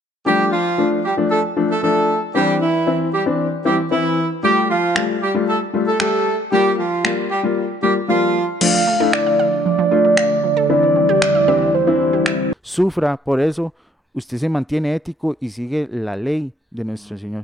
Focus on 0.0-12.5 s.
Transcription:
0.26 0.51 F3 medium
0.26 0.47 G3 medium
0.26 0.52 A3 medium
0.26 0.52 D4 medium
0.26 0.46 G4 medium
0.52 0.90 F3 medium
0.52 0.89 F4 medium
0.78 0.97 F3 medium
0.78 0.97 A3 medium
0.78 0.98 D4 medium
1.04 1.15 G3 medium
1.04 1.15 G4 medium
1.17 1.36 F3 medium
1.17 1.37 A3 medium
1.17 1.37 D4 medium
1.31 1.41 A3 medium
1.31 1.41 A4 medium
1.56 1.69 F3 medium
1.56 1.69 A3 medium
1.56 1.69 D4 medium
1.70 1.80 A3 medium
1.70 1.80 A4 medium
1.83 2.08 F3 medium
1.83 2.08 A3 medium
1.83 2.20 A3 medium
1.83 2.08 D4 medium
1.83 2.20 A4 medium
2.35 2.60 E3 medium
2.35 2.56 G3 medium
2.35 2.60 C4 medium
2.35 2.60 D4 medium
2.35 2.55 G4 medium
2.61 2.98 E3 medium
2.61 2.98 E4 medium
2.87 3.06 E3 medium
2.87 3.06 C4 medium
2.87 3.06 E4 medium
3.13 3.24 G3 medium
3.13 3.23 G4 medium
3.26 3.45 E3 medium
3.26 3.45 C4 medium
3.26 3.45 D4 medium
3.65 3.78 E3 medium
3.65 3.76 G3 medium
3.65 3.78 C4 medium
3.65 3.78 E4 medium
3.65 3.75 G4 medium
3.91 4.17 E3 medium
3.91 4.29 E3 medium
3.91 4.17 C4 medium
3.91 4.28 E4 medium
3.91 4.17 E4 medium
4.43 4.69 G3 medium
4.43 4.64 G3 medium
4.43 4.69 A3 medium
4.43 4.69 F4 medium
4.43 4.64 G4 medium
4.70 5.07 F3 medium
4.70 5.07 F4 medium
4.95 5.15 G3 medium
4.95 5.15 A3 medium
4.95 5.15 F4 medium
4.95 finger snap loud
5.22 5.32 G3 medium
5.22 5.32 G4 medium
5.35 5.54 G3 medium
5.35 5.54 A3 medium
5.35 5.54 F4 medium
5.48 5.59 A3 medium
5.48 5.58 A4 medium
5.74 5.87 G3 medium
5.74 5.87 A3 medium
5.74 5.87 F4 medium
5.87 5.98 A3 medium
5.87 5.97 A4 medium
6.00 6.25 G3 medium
6.00 6.26 A3 medium
6.00 6.37 A3 medium
6.00 6.26 G4 medium
6.00 6.37 A4 medium
6.00 finger snap loud
6.52 6.78 G3 medium
6.52 6.73 G3 medium
6.52 6.78 A#3 medium
6.52 6.78 F4 medium
6.52 6.72 G4 medium
6.78 7.16 F3 medium
6.78 7.15 F4 medium
7.04 7.23 G3 medium
7.04 7.24 A#3 medium
7.04 7.24 F4 medium
7.04 finger snap loud
7.31 7.41 G3 medium
7.31 7.41 G4 medium
7.43 7.63 G3 medium
7.43 7.63 A#3 medium
7.43 7.63 F4 medium
7.83 7.95 G3 medium
7.83 7.93 G3 medium
7.83 7.96 A#3 medium
7.83 7.96 F4 medium
7.83 7.93 G4 medium
8.09 8.46 F3 medium
8.09 8.34 G3 medium
8.09 8.34 A#3 medium
8.09 8.34 F4 medium
8.09 8.46 F4 medium
8.61 12.53 D3 medium
8.61 8.71 F3 medium
8.61 10.68 F3 medium
8.61 8.80 A3 medium
8.61 10.68 A3 medium
8.61 8.80 D4 medium
8.61 10.68 D4 medium
8.61 8.80 F4 medium
8.61 9.15 F5 loud
8.61 crash medium
8.74 8.84 F3 medium
8.87 8.97 A3 medium
9.00 9.44 A3 medium
9.00 9.44 D4 medium
9.00 9.45 E4 medium
9.00 9.10 A4 medium
9.13 9.65 D5 loud
9.13 9.23 F5 medium
9.13 finger snap loud
9.26 9.36 F5 medium
9.39 9.49 F5 medium
9.65 9.75 F3 medium
9.65 10.66 D5 loud
9.79 9.88 F3 medium
9.91 10.29 A3 medium
9.91 10.29 D4 medium
9.91 10.30 F4 medium
10.05 10.14 A4 medium
10.17 10.27 F5 medium
10.17 finger snap loud
10.44 10.53 F3 medium
10.57 10.66 A4 loud
10.69 12.53 E2 medium
10.69 11.08 E3 medium
10.69 10.80 E3 medium
10.69 12.53 G3 medium
10.69 11.08 C4 medium
10.69 12.53 C4 medium
10.69 11.08 D4 medium
10.69 12.53 E4 medium
10.69 11.08 E4 medium
10.69 11.76 D5 loud
10.83 10.93 E3 medium
10.96 11.06 C4 medium
11.09 11.19 G4 medium
11.22 11.32 E5 medium
11.22 finger snap loud
11.35 11.45 E5 medium
11.48 11.67 E3 medium
11.48 11.67 C4 medium
11.48 11.67 D4 medium
11.48 11.67 G4 medium
11.48 11.58 E5 medium
11.74 11.84 E3 medium
11.74 12.52 C5 medium
11.87 12.31 E3 medium
11.87 11.97 E3 medium
11.87 12.31 C4 medium
11.87 12.32 D4 medium
11.87 12.32 E4 medium
12.13 12.23 G4 medium
12.26 12.36 E5 loud
12.26 finger snap loud

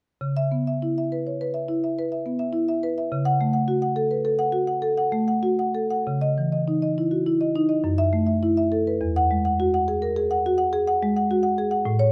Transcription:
0.21 3.06 C#3 soft
0.37 0.61 E5 soft
0.52 0.76 B3 soft
0.67 0.91 E5 soft
0.82 1.06 E4 soft
0.98 1.21 E5 soft
1.12 1.35 B4 soft
1.27 1.41 C#5 soft
1.41 1.64 B4 soft
1.54 1.77 E5 soft
1.68 1.92 E4 soft
1.84 2.06 E5 soft
1.99 2.21 B4 soft
2.12 2.34 E5 soft
2.26 2.48 B3 soft
2.39 2.62 E5 soft
2.53 2.76 E4 soft
2.69 2.91 E5 soft
2.83 3.06 B4 soft
2.98 3.12 E5 soft
3.12 6.03 C#3 soft
3.25 3.48 F#5 medium
3.41 3.63 A3 soft
3.53 3.77 F#5 soft
3.68 3.91 F#4 soft
3.82 4.05 F#5 soft
3.96 4.19 A4 soft
4.11 4.25 B4 soft
4.25 4.48 A4 soft
4.39 4.62 F#5 medium
4.52 4.77 F#4 soft
4.67 4.92 F#5 soft
4.82 5.07 A4 soft
4.97 5.22 F#5 soft
5.12 5.38 A3 soft
5.28 5.53 F#5 soft
5.43 5.69 F#4 soft
5.59 5.85 F#5 soft
5.75 6.00 A4 soft
5.90 6.06 F#5 soft
6.07 7.80 C#3 soft
6.21 6.46 D#5 medium
6.38 6.62 E3 soft
6.52 6.76 D#5 soft
6.68 6.91 D#4 soft
6.82 7.05 D#5 soft
6.98 7.20 E4 soft
7.11 7.26 F#4 soft
7.26 7.49 E4 soft
7.41 7.64 D#5 soft
7.56 7.78 D#4 soft
7.69 7.84 D#5 soft
7.84 8.96 F#2 medium
7.98 8.22 E5 medium
8.13 8.36 A3 soft
8.27 8.50 E5 soft
8.43 8.66 E4 soft
8.57 8.80 E5 soft
8.72 8.94 A4 soft
8.87 9.01 B4 soft
9.01 11.82 E2 medium
9.16 9.38 F#5 medium
9.31 9.53 G#3 soft
9.45 9.67 F#5 soft
9.60 9.81 F#4 soft
9.74 9.96 F#5 soft
9.88 10.10 G#4 soft
10.02 10.16 A#4 soft
10.16 10.39 G#4 medium
10.31 10.53 F#5 medium
10.46 10.68 F#4 soft
10.58 10.81 F#5 soft
10.73 10.95 G#4 medium
10.87 11.10 F#5 medium
11.03 11.24 G#3 medium
11.17 11.38 F#5 soft
11.31 11.53 F#4 medium
11.43 11.65 F#5 soft
11.58 11.80 G#4 medium
11.71 11.85 F#5 soft
11.85 12.11 A2 medium
11.99 12.11 C#5 medium

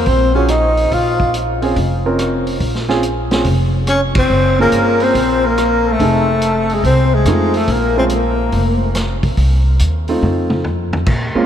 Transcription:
0.06 0.87 A#1 medium
0.06 0.34 C4 medium
0.06 0.34 C5 medium
0.06 kick soft
0.06 open hi-hat soft
0.35 0.51 C#4 medium
0.35 0.48 C#4 medium
0.35 0.48 F4 medium
0.35 0.48 F#4 medium
0.35 0.48 G#4 medium
0.35 0.51 C#5 medium
0.48 0.95 D#4 medium
0.48 0.94 D#5 medium
0.48 cross-stick medium
0.48 closed hi-hat medium
0.77 open hi-hat soft
0.92 1.72 A#1 medium
0.92 1.35 F4 medium
0.92 1.35 F5 medium
0.92 kick soft
0.92 open hi-hat soft
1.20 kick soft
1.34 closed hi-hat medium
1.62 1.75 C4 medium
1.62 1.75 C#4 medium
1.62 1.75 F4 medium
1.62 1.75 G#4 medium
1.62 open hi-hat soft
1.76 2.57 F1 medium
1.76 kick soft
1.76 open hi-hat soft
2.06 2.59 C4 medium
2.06 2.59 C#4 medium
2.06 2.59 F4 medium
2.06 2.59 A#4 medium
2.19 cross-stick medium
2.19 closed hi-hat medium
2.47 open hi-hat soft
2.60 3.41 A#1 medium
2.60 kick soft
2.60 open hi-hat soft
2.75 snare soft
2.89 3.02 C4 medium
2.89 3.02 C#4 medium
2.89 3.02 F4 medium
2.89 3.02 G#4 medium
2.89 snare soft
3.03 closed hi-hat medium
3.31 3.44 C4 medium
3.31 3.44 C#4 medium
3.31 3.45 F4 medium
3.31 3.44 G#4 medium
3.31 snare medium
3.31 open hi-hat soft
3.44 4.26 F1 medium
3.44 kick soft
3.44 open hi-hat soft
3.87 4.01 C#4 medium
3.87 4.01 C#5 medium
3.87 cross-stick medium
3.87 closed hi-hat medium
4.15 4.57 C4 medium
4.15 4.56 C5 medium
4.15 kick medium
4.15 ride medium
4.30 4.69 F#1 medium
4.59 5.12 A#3 medium
4.59 5.05 A#3 medium
4.59 5.13 C#4 medium
4.59 5.13 F4 medium
4.59 5.13 G#4 medium
4.59 5.04 A#4 medium
4.72 5.12 G1 medium
4.72 closed hi-hat medium
5.00 5.48 C4 medium
5.00 5.47 C5 medium
5.00 open hi-hat soft
5.14 5.95 A#1 medium
5.14 kick soft
5.14 open hi-hat soft
5.45 5.94 A#3 medium
5.45 5.89 A#4 medium
5.58 cross-stick medium
5.58 closed hi-hat soft
5.87 6.74 A4 medium
5.92 6.76 A3 medium
5.99 6.80 F1 medium
5.99 6.25 A3 medium
5.99 6.25 C4 soft
5.99 6.25 D#4 medium
5.99 6.25 G#4 medium
5.99 kick soft
5.99 open hi-hat soft
6.42 closed hi-hat medium
6.70 6.85 G#4 medium
6.70 open hi-hat soft
6.74 6.85 G#3 medium
6.84 7.23 C2 medium
6.84 7.16 C4 medium
6.84 7.16 C5 medium
6.84 kick soft
6.84 open hi-hat soft
7.14 7.59 G#3 medium
7.14 7.58 G#4 medium
7.25 7.65 F2 medium
7.25 7.52 A3 medium
7.25 7.52 C4 medium
7.25 7.52 D#4 medium
7.25 7.52 F4 medium
7.25 cross-stick medium
7.25 closed hi-hat medium
7.54 7.73 A3 medium
7.54 7.72 A4 medium
7.54 open hi-hat soft
7.68 8.49 A#1 medium
7.68 7.98 A#3 medium
7.68 7.97 A#4 medium
7.68 kick soft
7.68 open hi-hat soft
7.97 8.10 G#3 medium
7.97 8.10 C4 medium
7.97 8.05 C4 medium
7.97 8.10 C#4 medium
7.97 8.10 F4 medium
7.97 8.04 C5 medium
8.09 8.78 A#4 medium
8.09 closed hi-hat soft
8.14 8.79 A#3 medium
8.52 9.19 F1 medium
8.52 kick soft
8.52 open hi-hat soft
8.95 cross-stick medium
8.95 snare soft
8.95 closed hi-hat medium
9.23 9.37 B1 medium
9.23 kick medium
9.23 open hi-hat soft
9.37 9.77 C2 medium
9.37 kick soft
9.37 open hi-hat soft
9.79 10.20 D#2 medium
9.79 closed hi-hat medium
10.08 10.62 A3 medium
10.08 10.62 C4 medium
10.08 10.62 D#4 medium
10.08 10.62 F4 medium
10.08 open hi-hat soft
10.22 11.03 F2 medium
10.22 mid tom soft
10.50 mid tom medium
10.64 floor tom medium
10.93 floor tom medium
11.06 11.33 A#2 medium
11.06 kick medium
11.06 crash medium
11.35 11.46 G#3 medium
11.35 11.46 A#3 medium
11.35 11.46 C4 medium
11.35 11.46 C#4 medium
11.35 11.46 F4 medium
11.35 muted upright bass stroke soft

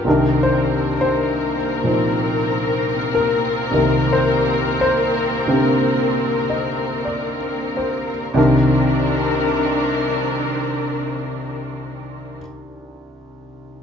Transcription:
0.04 3.70 C2 medium
0.04 3.71 C3 soft
0.04 3.72 D#3 medium
0.04 8.31 A#3 medium
0.04 8.31 C4 medium
0.04 3.73 D4 soft
0.04 8.31 A#4 medium
0.09 3.13 A#4 medium
0.43 0.94 C5 medium
1.01 1.56 C5 medium
1.84 3.72 A#2 soft
1.84 3.73 F3 soft
1.84 3.73 D#4 soft
1.84 3.74 C5 soft
3.15 3.74 A#4 medium
3.71 8.32 C2 soft
3.71 5.45 C3 soft
3.71 8.34 D#3 soft
3.71 8.37 A#3 soft
3.75 8.36 A#4 medium
4.13 4.74 C5 medium
4.81 5.23 C5 medium
5.47 8.33 C3 soft
5.47 8.36 D3 soft
5.47 8.36 C4 soft
5.47 8.37 G4 soft
6.50 7.36 D#5 soft
7.05 8.10 D5 soft
7.77 8.71 C5 soft
8.34 12.36 C2 medium
8.34 12.38 C3 medium
8.34 12.38 D#3 medium
8.34 12.36 D#3 medium
8.34 12.36 C4 medium
8.34 12.34 D4 medium
8.34 12.39 D4 medium
8.34 12.34 A#4 medium
8.34 12.40 A#4 medium

